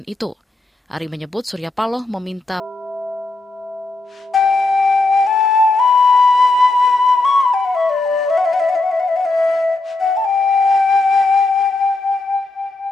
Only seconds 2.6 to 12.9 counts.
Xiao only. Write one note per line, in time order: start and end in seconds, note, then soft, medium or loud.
4.34 5.28 G5 medium
5.27 5.81 A5 medium
5.80 7.26 B5 medium
7.25 7.42 C#6 medium
7.41 7.55 B5 medium
7.54 7.60 G5 medium
7.60 7.66 G5 soft
7.65 7.76 F#5 medium
7.75 7.91 E5 medium
7.90 8.32 D5 medium
8.30 8.39 E5 medium
8.38 8.47 F#5 medium
8.45 8.55 E5 medium
8.53 8.61 F#5 medium
8.60 8.71 E5 medium
8.69 8.77 F#5 medium
8.75 8.85 E5 medium
8.83 8.93 F#5 medium
8.91 9.01 E5 medium
9.00 9.10 F#5 medium
9.08 9.18 E5 medium
9.16 9.27 F#5 medium
9.25 9.74 E5 medium
10.00 10.18 F#5 medium
10.17 10.26 A5 medium
10.25 12.35 G5 medium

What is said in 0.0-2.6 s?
itu. Ari menyebut Surya Paloh meminta